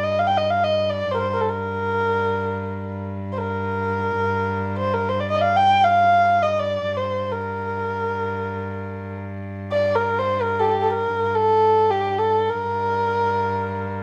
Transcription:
0, 0, Header, 1, 3, 480
1, 0, Start_track
1, 0, Tempo, 500000
1, 13462, End_track
2, 0, Start_track
2, 0, Title_t, "Kamancheh"
2, 0, Program_c, 0, 110
2, 34, Note_on_c, 0, 75, 74
2, 183, Note_on_c, 0, 77, 75
2, 197, Note_off_c, 0, 75, 0
2, 261, Note_on_c, 0, 79, 80
2, 275, Note_off_c, 0, 77, 0
2, 361, Note_on_c, 0, 75, 70
2, 375, Note_off_c, 0, 79, 0
2, 483, Note_on_c, 0, 77, 74
2, 498, Note_off_c, 0, 75, 0
2, 614, Note_on_c, 0, 75, 71
2, 628, Note_off_c, 0, 77, 0
2, 864, Note_on_c, 0, 74, 72
2, 878, Note_off_c, 0, 75, 0
2, 1070, Note_on_c, 0, 72, 63
2, 1084, Note_off_c, 0, 74, 0
2, 1098, Note_on_c, 0, 70, 57
2, 1112, Note_off_c, 0, 72, 0
2, 1157, Note_on_c, 0, 72, 66
2, 1171, Note_off_c, 0, 70, 0
2, 1283, Note_on_c, 0, 70, 59
2, 1298, Note_off_c, 0, 72, 0
2, 1351, Note_on_c, 0, 69, 53
2, 1365, Note_off_c, 0, 70, 0
2, 1431, Note_on_c, 0, 70, 69
2, 1445, Note_off_c, 0, 69, 0
2, 2916, Note_off_c, 0, 70, 0
2, 3192, Note_on_c, 0, 72, 54
2, 3245, Note_on_c, 0, 70, 76
2, 3260, Note_off_c, 0, 72, 0
2, 4578, Note_off_c, 0, 70, 0
2, 4599, Note_on_c, 0, 72, 70
2, 4742, Note_on_c, 0, 70, 70
2, 4756, Note_off_c, 0, 72, 0
2, 4887, Note_on_c, 0, 72, 72
2, 4901, Note_off_c, 0, 70, 0
2, 4995, Note_on_c, 0, 74, 68
2, 5009, Note_off_c, 0, 72, 0
2, 5083, Note_off_c, 0, 74, 0
2, 5088, Note_on_c, 0, 75, 81
2, 5138, Note_on_c, 0, 74, 64
2, 5153, Note_off_c, 0, 75, 0
2, 5159, Note_on_c, 0, 75, 71
2, 5173, Note_off_c, 0, 74, 0
2, 5198, Note_on_c, 0, 77, 82
2, 5212, Note_off_c, 0, 75, 0
2, 5343, Note_on_c, 0, 79, 86
2, 5357, Note_off_c, 0, 77, 0
2, 5607, Note_on_c, 0, 77, 84
2, 5621, Note_off_c, 0, 79, 0
2, 6170, Note_on_c, 0, 75, 71
2, 6184, Note_off_c, 0, 77, 0
2, 6331, Note_on_c, 0, 74, 71
2, 6346, Note_off_c, 0, 75, 0
2, 6688, Note_on_c, 0, 72, 65
2, 6703, Note_off_c, 0, 74, 0
2, 7029, Note_on_c, 0, 70, 70
2, 7043, Note_off_c, 0, 72, 0
2, 8830, Note_off_c, 0, 70, 0
2, 9332, Note_on_c, 0, 74, 80
2, 9556, Note_on_c, 0, 70, 74
2, 9571, Note_off_c, 0, 74, 0
2, 9779, Note_on_c, 0, 72, 76
2, 9793, Note_off_c, 0, 70, 0
2, 10004, Note_on_c, 0, 70, 80
2, 10019, Note_off_c, 0, 72, 0
2, 10170, Note_on_c, 0, 69, 75
2, 10179, Note_on_c, 0, 67, 65
2, 10185, Note_off_c, 0, 70, 0
2, 10193, Note_off_c, 0, 69, 0
2, 10221, Note_on_c, 0, 69, 75
2, 10235, Note_off_c, 0, 67, 0
2, 10284, Note_on_c, 0, 67, 69
2, 10299, Note_off_c, 0, 69, 0
2, 10391, Note_on_c, 0, 69, 73
2, 10405, Note_off_c, 0, 67, 0
2, 10488, Note_off_c, 0, 69, 0
2, 10494, Note_on_c, 0, 70, 74
2, 10899, Note_on_c, 0, 69, 85
2, 10914, Note_off_c, 0, 70, 0
2, 11430, Note_on_c, 0, 67, 75
2, 11444, Note_off_c, 0, 69, 0
2, 11699, Note_on_c, 0, 69, 73
2, 11714, Note_off_c, 0, 67, 0
2, 11998, Note_on_c, 0, 70, 82
2, 12012, Note_off_c, 0, 69, 0
2, 13462, Note_off_c, 0, 70, 0
2, 13462, End_track
3, 0, Start_track
3, 0, Title_t, "Cello"
3, 0, Program_c, 1, 42
3, 0, Note_on_c, 1, 43, 67
3, 1082, Note_off_c, 1, 43, 0
3, 1088, Note_on_c, 1, 43, 65
3, 6599, Note_off_c, 1, 43, 0
3, 6605, Note_on_c, 1, 43, 58
3, 12110, Note_off_c, 1, 43, 0
3, 12115, Note_on_c, 1, 43, 66
3, 13462, Note_off_c, 1, 43, 0
3, 13462, End_track
0, 0, End_of_file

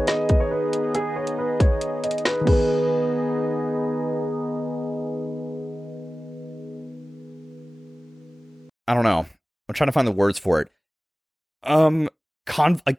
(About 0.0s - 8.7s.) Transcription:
0, 0, Header, 1, 5, 480
1, 0, Start_track
1, 0, Key_signature, 5, "minor"
1, 0, Tempo, 434783
1, 1048, Time_signature, 4, 2, 24, 8
1, 9603, End_track
2, 0, Start_track
2, 0, Title_t, "Grand piano"
2, 0, Program_c, 0, 0
2, 86, Note_on_c, 0, 75, 93
2, 425, Note_off_c, 0, 75, 0
2, 447, Note_on_c, 0, 73, 84
2, 548, Note_off_c, 0, 73, 0
2, 567, Note_on_c, 0, 71, 68
2, 1019, Note_off_c, 0, 71, 0
2, 1049, Note_on_c, 0, 68, 100
2, 1250, Note_off_c, 0, 68, 0
2, 1284, Note_on_c, 0, 73, 85
2, 1488, Note_off_c, 0, 73, 0
2, 1529, Note_on_c, 0, 71, 79
2, 1730, Note_off_c, 0, 71, 0
2, 1765, Note_on_c, 0, 73, 87
2, 2218, Note_off_c, 0, 73, 0
2, 2249, Note_on_c, 0, 75, 74
2, 2450, Note_off_c, 0, 75, 0
2, 2487, Note_on_c, 0, 71, 86
2, 2689, Note_off_c, 0, 71, 0
2, 2727, Note_on_c, 0, 71, 82
2, 4363, Note_off_c, 0, 71, 0
2, 9603, End_track
3, 0, Start_track
3, 0, Title_t, "Analog synth pad"
3, 0, Program_c, 1, 89
3, 0, Note_on_c, 1, 59, 81
3, 0, Note_on_c, 1, 63, 75
3, 0, Note_on_c, 1, 68, 69
3, 0, Note_on_c, 1, 75, 86
3, 2692, Note_off_c, 1, 59, 0
3, 2692, Note_off_c, 1, 63, 0
3, 2692, Note_off_c, 1, 68, 0
3, 2692, Note_off_c, 1, 75, 0
3, 2727, Note_on_c, 1, 59, 76
3, 2727, Note_on_c, 1, 63, 70
3, 2727, Note_on_c, 1, 68, 72
3, 2727, Note_on_c, 1, 75, 85
3, 7466, Note_off_c, 1, 59, 0
3, 7466, Note_off_c, 1, 63, 0
3, 7466, Note_off_c, 1, 68, 0
3, 7466, Note_off_c, 1, 75, 0
3, 9603, End_track
4, 0, Start_track
4, 0, Title_t, "Synth keys"
4, 0, Program_c, 2, 88
4, 0, Control_c, 2, 64, 127
4, 0, Note_on_c, 2, 51, 64
4, 0, Note_on_c, 2, 59, 60
4, 0, Note_on_c, 2, 68, 63
4, 0, Note_on_c, 2, 71, 74
4, 2650, Note_off_c, 2, 51, 0
4, 2663, Note_on_c, 2, 51, 82
4, 2678, Note_off_c, 2, 59, 0
4, 2689, Note_off_c, 2, 68, 0
4, 2699, Note_off_c, 2, 71, 0
4, 2705, Note_on_c, 2, 59, 74
4, 2744, Control_c, 2, 64, 0
4, 2749, Note_on_c, 2, 68, 74
4, 2792, Note_on_c, 2, 71, 91
4, 2843, Control_c, 2, 64, 127
4, 2981, Control_c, 2, 64, 0
4, 3170, Control_c, 2, 64, 127
4, 7402, Note_off_c, 2, 51, 0
4, 7444, Note_off_c, 2, 59, 0
4, 7488, Note_off_c, 2, 68, 0
4, 7531, Note_off_c, 2, 71, 0
4, 9584, Control_c, 2, 64, 0
4, 9603, End_track
5, 0, Start_track
5, 0, Title_t, "Drums"
5, 81, Note_on_c, 9, 42, 79
5, 88, Note_on_c, 9, 38, 113
5, 192, Note_off_c, 9, 42, 0
5, 199, Note_off_c, 9, 38, 0
5, 322, Note_on_c, 9, 42, 82
5, 327, Note_on_c, 9, 36, 95
5, 432, Note_off_c, 9, 42, 0
5, 438, Note_off_c, 9, 36, 0
5, 811, Note_on_c, 9, 42, 95
5, 922, Note_off_c, 9, 42, 0
5, 1048, Note_on_c, 9, 42, 73
5, 1158, Note_off_c, 9, 42, 0
5, 1405, Note_on_c, 9, 42, 79
5, 1516, Note_off_c, 9, 42, 0
5, 1768, Note_on_c, 9, 36, 101
5, 1769, Note_on_c, 9, 42, 81
5, 1878, Note_off_c, 9, 36, 0
5, 1880, Note_off_c, 9, 42, 0
5, 2001, Note_on_c, 9, 42, 79
5, 2111, Note_off_c, 9, 42, 0
5, 2248, Note_on_c, 9, 42, 80
5, 2328, Note_off_c, 9, 42, 0
5, 2328, Note_on_c, 9, 42, 61
5, 2407, Note_off_c, 9, 42, 0
5, 2407, Note_on_c, 9, 42, 46
5, 2488, Note_on_c, 9, 38, 117
5, 2518, Note_off_c, 9, 42, 0
5, 2598, Note_off_c, 9, 38, 0
5, 2727, Note_on_c, 9, 36, 106
5, 2728, Note_on_c, 9, 49, 82
5, 2838, Note_off_c, 9, 36, 0
5, 2838, Note_off_c, 9, 49, 0
5, 9603, End_track
0, 0, End_of_file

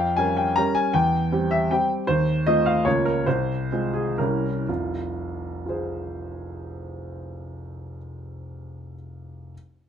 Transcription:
0, 0, Header, 1, 2, 480
1, 0, Start_track
1, 0, Key_signature, -4, "minor"
1, 0, Tempo, 376176
1, 1203, Time_signature, 3, 2, 24, 8
1, 2638, Tempo, 396563
1, 4078, Tempo, 442152
1, 4558, Tempo, 485437
1, 6478, Tempo, 462963
1, 7918, Tempo, 438276
1, 11048, End_track
2, 0, Start_track
2, 0, Title_t, "Grand piano"
2, 0, Program_c, 0, 0
2, 0, Note_on_c, 0, 41, 55
2, 0, Note_on_c, 0, 79, 65
2, 36, Control_c, 0, 64, 127
2, 210, Note_on_c, 0, 80, 78
2, 221, Note_off_c, 0, 41, 0
2, 222, Note_off_c, 0, 79, 0
2, 223, Note_on_c, 0, 55, 37
2, 232, Note_on_c, 0, 61, 41
2, 239, Note_on_c, 0, 70, 45
2, 469, Note_on_c, 0, 79, 65
2, 478, Note_off_c, 0, 80, 0
2, 677, Note_off_c, 0, 55, 0
2, 682, Note_off_c, 0, 61, 0
2, 686, Note_off_c, 0, 70, 0
2, 710, Note_on_c, 0, 82, 81
2, 725, Note_off_c, 0, 79, 0
2, 725, Note_on_c, 0, 55, 46
2, 730, Note_on_c, 0, 61, 44
2, 743, Note_on_c, 0, 70, 52
2, 751, Control_c, 0, 64, 0
2, 953, Note_on_c, 0, 80, 77
2, 959, Note_off_c, 0, 82, 0
2, 1150, Note_off_c, 0, 55, 0
2, 1152, Note_off_c, 0, 61, 0
2, 1160, Note_off_c, 0, 70, 0
2, 1193, Note_off_c, 0, 80, 0
2, 1193, Note_on_c, 0, 79, 75
2, 1198, Note_on_c, 0, 40, 59
2, 1416, Control_c, 0, 64, 127
2, 1661, Note_off_c, 0, 40, 0
2, 1687, Note_on_c, 0, 55, 40
2, 1687, Note_on_c, 0, 60, 42
2, 1698, Note_on_c, 0, 67, 46
2, 1924, Note_off_c, 0, 79, 0
2, 1925, Note_on_c, 0, 76, 73
2, 2128, Note_off_c, 0, 55, 0
2, 2128, Note_off_c, 0, 60, 0
2, 2134, Note_off_c, 0, 67, 0
2, 2171, Note_off_c, 0, 76, 0
2, 2181, Note_on_c, 0, 79, 68
2, 2185, Control_c, 0, 64, 0
2, 2188, Note_on_c, 0, 55, 46
2, 2190, Note_on_c, 0, 60, 47
2, 2196, Note_on_c, 0, 67, 49
2, 2412, Note_off_c, 0, 79, 0
2, 2600, Note_off_c, 0, 55, 0
2, 2601, Note_off_c, 0, 60, 0
2, 2604, Note_off_c, 0, 67, 0
2, 2645, Note_on_c, 0, 72, 83
2, 2659, Note_on_c, 0, 39, 58
2, 2832, Control_c, 0, 64, 127
2, 3103, Note_off_c, 0, 39, 0
2, 3110, Note_off_c, 0, 72, 0
2, 3119, Note_on_c, 0, 75, 80
2, 3127, Note_on_c, 0, 57, 42
2, 3130, Note_on_c, 0, 60, 40
2, 3134, Note_on_c, 0, 65, 45
2, 3353, Note_on_c, 0, 77, 71
2, 3358, Note_off_c, 0, 75, 0
2, 3555, Note_off_c, 0, 57, 0
2, 3556, Note_off_c, 0, 60, 0
2, 3559, Note_off_c, 0, 65, 0
2, 3583, Note_on_c, 0, 73, 72
2, 3591, Note_on_c, 0, 58, 39
2, 3593, Note_off_c, 0, 77, 0
2, 3597, Note_on_c, 0, 37, 55
2, 3610, Control_c, 0, 64, 0
2, 3610, Note_on_c, 0, 65, 41
2, 3827, Control_c, 0, 64, 127
2, 3828, Note_off_c, 0, 73, 0
2, 3830, Note_on_c, 0, 70, 63
2, 4029, Note_off_c, 0, 58, 0
2, 4039, Note_off_c, 0, 65, 0
2, 4065, Note_off_c, 0, 37, 0
2, 4076, Note_off_c, 0, 70, 0
2, 4085, Note_on_c, 0, 72, 73
2, 4093, Note_on_c, 0, 36, 56
2, 4094, Control_c, 0, 64, 0
2, 4343, Control_c, 0, 64, 127
2, 4551, Note_off_c, 0, 36, 0
2, 4575, Note_on_c, 0, 56, 36
2, 4581, Note_on_c, 0, 60, 38
2, 4590, Note_on_c, 0, 65, 39
2, 4792, Note_on_c, 0, 68, 59
2, 4796, Note_off_c, 0, 72, 0
2, 5003, Note_off_c, 0, 56, 0
2, 5005, Note_off_c, 0, 60, 0
2, 5010, Note_off_c, 0, 65, 0
2, 5033, Note_off_c, 0, 68, 0
2, 5033, Note_on_c, 0, 70, 54
2, 5043, Note_on_c, 0, 36, 50
2, 5044, Control_c, 0, 64, 0
2, 5044, Note_on_c, 0, 55, 38
2, 5052, Note_on_c, 0, 61, 34
2, 5058, Note_on_c, 0, 64, 36
2, 5296, Control_c, 0, 64, 127
2, 5501, Note_off_c, 0, 55, 0
2, 5505, Note_off_c, 0, 61, 0
2, 5508, Note_off_c, 0, 64, 0
2, 5521, Note_off_c, 0, 36, 0
2, 5531, Note_on_c, 0, 65, 44
2, 5535, Note_off_c, 0, 70, 0
2, 5536, Note_on_c, 0, 29, 41
2, 5536, Note_on_c, 0, 36, 43
2, 5546, Control_c, 0, 64, 0
2, 5763, Control_c, 0, 64, 127
2, 6480, Note_off_c, 0, 65, 0
2, 6496, Note_on_c, 0, 65, 34
2, 6518, Note_on_c, 0, 68, 32
2, 6533, Note_on_c, 0, 72, 32
2, 8953, Note_off_c, 0, 29, 0
2, 8953, Note_off_c, 0, 36, 0
2, 10007, Note_off_c, 0, 65, 0
2, 10019, Note_off_c, 0, 68, 0
2, 10027, Note_off_c, 0, 72, 0
2, 10666, Control_c, 0, 64, 0
2, 11048, End_track
0, 0, End_of_file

